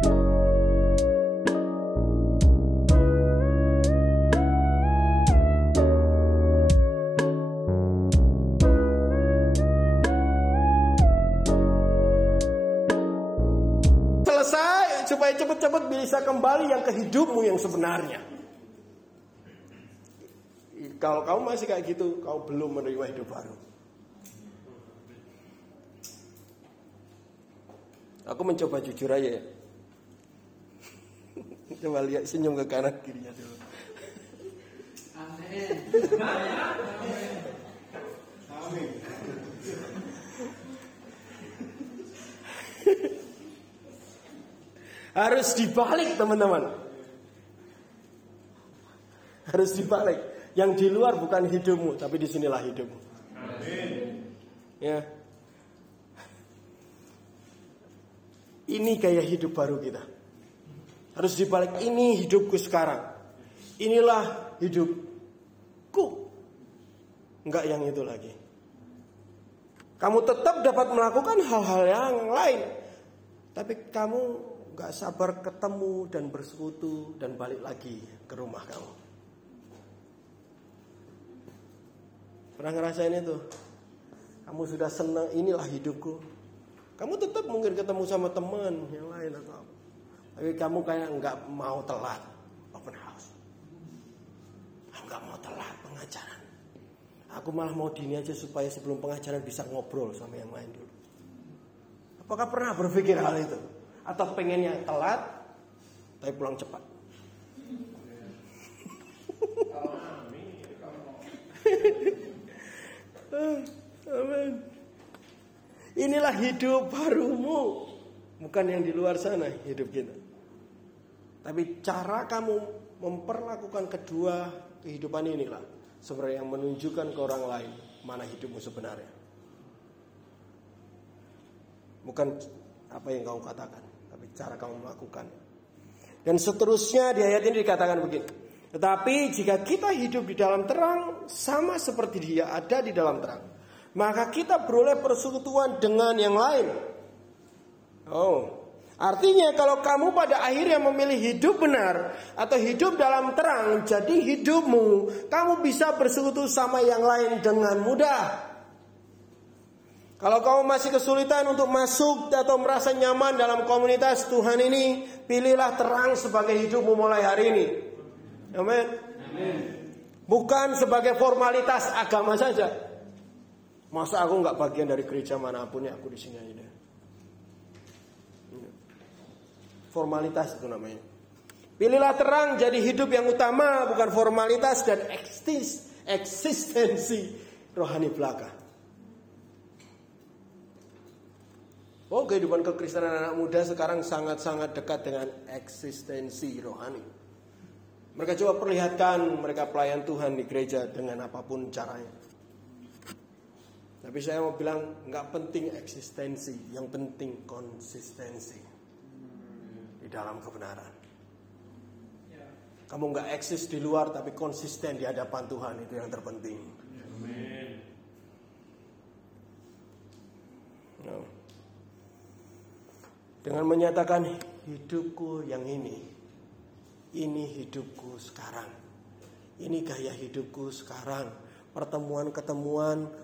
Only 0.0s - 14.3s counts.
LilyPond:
<<
  \new Staff \with { instrumentName = "Soft synth lead" } { \time 6/8 \key cis \minor \tempo 4. = 42 cis''2~ cis''8 r8 | b'8 cis''8 dis''8 fis''8 gis''8 e''8 | cis''2~ cis''8 r8 | b'8 cis''8 dis''8 fis''8 gis''8 e''8 |
cis''2~ cis''8 r8 | }
  \new Staff \with { instrumentName = "FM electric piano" } { \time 6/8 \key cis \minor <fis cis' e' gis' a' ais' dis''>4 r8 <fis cis' e' gis' ais' d'' dis''>4 r8 | <cis cis' dis' e' b' dis''>4 r8 <cis cis' e' b' e''>4 r8 | <dis cis' fis' a' dis''>4 r8 <dis cis' fis' a' cis''>4 r8 | <cis cis' e' b' dis''>4 r8 <cis cis' e' b' cis''>4 r8 |
<fis cis' e' gis' ais' dis''>4 r8 <fis cis' e' gis' a' ais' dis''>4 r8 | }
  \new Staff \with { instrumentName = "Analog synth bass" } { \clef bass \time 6/8 \key cis \minor fis,,4 ais,,8 r8 ais,,8 bis,,8 | cis,2~ cis,8 d,8 | dis,4 fis,8 r8 fis,8 bis,,8 | cis,2~ cis,8 eis,,8 |
fis,,4 ais,,8 r8 ais,,8 bis,,8 | }
  \new DrumStaff \with { instrumentName = "Drums" } \drummode { \time 6/8 hh4 hh8 <hh ss>4 <hh bd>8 | <hh bd>4 hh8 <hh ss>4 <hh bd>8 | hh4 <hh bd>8 <hh ss>4 <hh bd>8 | <hh bd>4 hh8 <hh ss>4 <hh bd>8 |
hh4 hh8 <hh ss>4 <hh bd>8 | }
>>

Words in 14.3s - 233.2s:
selesai supaya cepat-cepat bisa kembali yang ke hidupmu yang sebenarnya. Kalau kamu masih kayak gitu, kau belum menerima hidup baru. Aku mencoba jujur aja ya. Coba lihat senyum ke kanan kirinya dulu. Amin. Amin. Harus dibalik teman-teman. Harus dibalik. Yang di luar bukan hidupmu, tapi di sinilah hidupmu. Amin. Ya. Ini gaya hidup baru kita. Harus dibalik ini hidupku sekarang. Inilah hidupku. Enggak yang itu lagi. Kamu tetap dapat melakukan hal-hal yang lain. Tapi kamu nggak sabar ketemu dan bersekutu dan balik lagi ke rumah kamu. Pernah ngerasain itu? Kamu sudah senang, inilah hidupku. Kamu tetap mungkin ketemu sama teman yang lain atau apa. Tapi kamu kayak nggak mau telat open house. Aku nggak mau telat pengajaran. Aku malah mau dini aja supaya sebelum pengajaran bisa ngobrol sama yang lain dulu. Apakah pernah berpikir hal itu? Atau pengennya telat tapi pulang cepat? Amin. Inilah hidup barumu. Bukan yang di luar sana hidup kita. Tapi cara kamu memperlakukan kedua kehidupan inilah sebenarnya yang menunjukkan ke orang lain mana hidupmu sebenarnya. Bukan apa yang kamu katakan, tapi cara kamu melakukan. Dan seterusnya di ayat ini dikatakan begini. Tetapi jika kita hidup di dalam terang sama seperti dia ada di dalam terang, maka kita beroleh persekutuan dengan yang lain. Oh, artinya kalau kamu pada akhirnya memilih hidup benar atau hidup dalam terang, jadi hidupmu kamu bisa bersekutu sama yang lain dengan mudah. Kalau kamu masih kesulitan untuk masuk atau merasa nyaman dalam komunitas Tuhan ini, pilihlah terang sebagai hidupmu mulai hari ini. Amin. Bukan sebagai formalitas agama saja. Masa aku nggak bagian dari gereja mana pun ya aku di sini aja Formalitas itu namanya. Pilihlah terang jadi hidup yang utama bukan formalitas dan eksis, eksistensi rohani belaka. Oh kehidupan kekristenan anak muda sekarang sangat-sangat dekat dengan eksistensi rohani. Mereka coba perlihatkan mereka pelayan Tuhan di gereja dengan apa pun caranya. Tapi saya mau bilang nggak penting eksistensi, yang penting konsistensi dalam kebenaran. Kamu nggak eksis di luar tapi konsisten di hadapan Tuhan itu yang terpenting. Amin. No. Dengan menyatakan hidupku yang ini. Ini hidupku sekarang. Ini gaya hidupku sekarang. Pertemuan-ketemuan